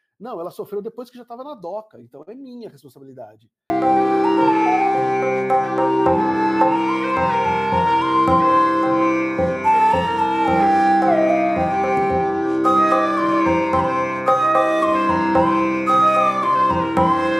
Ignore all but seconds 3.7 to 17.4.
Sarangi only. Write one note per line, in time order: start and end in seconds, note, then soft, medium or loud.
3.70 3.95 G4 medium
3.96 4.35 G4 medium
4.39 4.53 A#4 medium
4.52 4.82 A4 medium
4.80 5.36 G4 medium
5.64 6.21 G4 medium
6.19 6.47 A4 medium
6.47 6.76 A4 medium
6.74 7.05 A#4 medium
7.03 7.32 C5 medium
7.31 7.85 A#4 medium
7.86 8.43 A#4 medium
8.41 9.24 C5 medium
9.73 9.80 A#4 soft
9.78 10.08 A4 medium
10.06 10.63 A#4 medium
10.62 11.18 G4 medium
11.16 11.70 D#4 medium
11.71 12.48 G4 medium
12.79 13.07 D#5 medium
13.05 13.35 D5 medium
13.33 13.86 C5 medium
13.87 14.12 C5 soft
14.40 14.96 D#5 medium
14.94 15.48 C5 medium
15.49 15.74 C5 medium
16.01 16.30 D#5 medium
16.28 16.57 D5 medium
16.55 16.84 C5 medium
16.83 17.09 A#4 soft
17.09 17.40 C5 medium